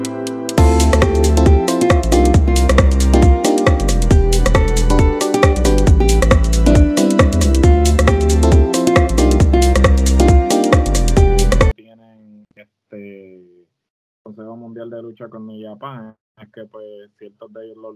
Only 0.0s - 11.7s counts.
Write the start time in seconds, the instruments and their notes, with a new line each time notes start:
Already playing: analog synth pad A2 C4 E4 G4 B4, nylon-string guitar C4
0.05 closed hi-hat
0.27 closed hi-hat
0.49 closed hi-hat
0.58 sub bass D2, analog synth pad F3 C4 A4 E5, fm electric piano C4 E4 F4 A4, nylon-string guitar F4, kick, crash, shaker
0.80 open hi-hat, shaker
0.93 sub bass D2, cross-stick, closed hi-hat, shaker
1.02 nylon-string guitar G4, kick, cross-stick, shaker
1.15 closed hi-hat, shaker
1.24 open hi-hat, shaker
1.37 fm electric piano C4 E4 F4 A4, closed hi-hat, shaker
1.46 nylon-string guitar G4, kick, shaker
1.68 fm electric piano C4 E4 F4 C5, cross-stick, open hi-hat, shaker
1.81 nylon-string guitar F4, closed hi-hat, shaker
1.90 kick, cross-stick, shaker
2.03 sub bass A1, closed hi-hat, shaker
2.12 sub bass C2, analog synth pad G3 C4 A#4 D5, fm electric piano A#3 D4 D#4 G4, nylon-string guitar F4, cross-stick, open hi-hat, shaker
2.25 closed hi-hat, shaker
2.34 sub bass C2, kick, shaker
2.48 nylon-string guitar F4
2.56 open hi-hat, shaker
2.69 sub bass C2, cross-stick, closed hi-hat, shaker
2.78 kick, cross-stick, shaker
2.92 closed hi-hat, shaker
3.00 open hi-hat, shaker
3.13 fm electric piano A#3 D4 D#4 G4, nylon-string guitar F4, closed hi-hat, shaker
3.22 kick, shaker
3.44 fm electric piano A#3 D4 D#4 G4, cross-stick, open hi-hat, shaker
3.58 closed hi-hat, shaker
3.67 kick, cross-stick, shaker
3.80 sub bass G1, closed hi-hat, shaker
3.89 sub bass E1, analog synth pad D4 B4 F#5, cross-stick, open hi-hat, shaker
4.02 closed hi-hat, shaker
4.11 sub bass E1, nylon-string guitar G4, kick, shaker
4.33 open hi-hat, shaker
4.46 sub bass E1, cross-stick, closed hi-hat, shaker
4.55 nylon-string guitar A4, kick, cross-stick, shaker
4.68 closed hi-hat, shaker
4.77 open hi-hat, shaker
4.90 fm electric piano D4 F#4 G4 B4, closed hi-hat, shaker
4.99 nylon-string guitar A4, kick, shaker
5.21 fm electric piano D4 F#4 G4 D5, cross-stick, open hi-hat, shaker
5.34 nylon-string guitar G4, closed hi-hat, shaker
5.43 kick, cross-stick, shaker
5.56 sub bass B1, closed hi-hat, shaker
5.65 sub bass G1, fm electric piano D4 F#4 G4 B4, nylon-string guitar G4, cross-stick, open hi-hat, shaker
5.78 closed hi-hat, shaker
5.87 sub bass A1, analog synth pad B4 E5, kick, shaker
6.00 nylon-string guitar G4
6.09 open hi-hat, shaker
6.22 sub bass A1, cross-stick, closed hi-hat, shaker
6.31 kick, cross-stick, shaker
6.44 closed hi-hat, shaker
6.53 open hi-hat, shaker
6.66 fm electric piano G3 B3 C4 E4, nylon-string guitar D4, closed hi-hat, shaker
6.75 kick, shaker
6.97 fm electric piano G3 B3 C4 E4, cross-stick, open hi-hat, shaker
7.11 closed hi-hat, shaker
7.19 kick, cross-stick, shaker
7.33 sub bass E2, closed hi-hat, shaker
7.41 sub bass C2, cross-stick, open hi-hat, shaker
7.55 closed hi-hat, shaker
7.63 sub bass D2, analog synth pad F3 C4 A4, nylon-string guitar F4, kick, shaker
7.86 open hi-hat, shaker
7.99 sub bass D2, cross-stick, closed hi-hat, shaker
8.08 nylon-string guitar G4, kick, cross-stick, shaker
8.21 closed hi-hat, shaker
8.30 open hi-hat, shaker
8.43 fm electric piano C4 E4 F4 A4, closed hi-hat, shaker
8.52 nylon-string guitar G4, kick, shaker
8.74 fm electric piano C4 E4 F4 C5, cross-stick, open hi-hat, shaker
8.87 nylon-string guitar F4, closed hi-hat, shaker
8.96 kick, cross-stick, shaker
9.09 sub bass A1, closed hi-hat, shaker
9.18 sub bass C2, analog synth pad G3 C4 A#4 D5, fm electric piano A#3 D4 D#4 G4, nylon-string guitar F4, cross-stick, open hi-hat, shaker
9.31 closed hi-hat, shaker
9.40 sub bass C2, kick, shaker
9.53 nylon-string guitar F4
9.62 open hi-hat, shaker
9.76 sub bass C2, cross-stick, closed hi-hat, shaker
9.84 kick, cross-stick, shaker
9.98 closed hi-hat, shaker
10.06 open hi-hat, shaker
10.20 fm electric piano A#3 D4 D#4 G4, nylon-string guitar F4, closed hi-hat, shaker
10.28 kick, shaker
10.50 fm electric piano A#3 D4 D#4 G4, cross-stick, open hi-hat, shaker
10.64 closed hi-hat, shaker
10.73 kick, cross-stick, shaker
10.86 sub bass G1, closed hi-hat, shaker
10.95 sub bass E1, analog synth pad B4 F#5, cross-stick, open hi-hat, shaker
11.08 closed hi-hat, shaker
11.17 sub bass E1, nylon-string guitar G4, kick, shaker
11.39 open hi-hat, shaker
11.52 sub bass E1, cross-stick, closed hi-hat, shaker
11.61 nylon-string guitar A4, kick, cross-stick, shaker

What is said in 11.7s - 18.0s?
tienen este Consejo Mundial de Lucha con New Japan es que pues ciertos de ellos, los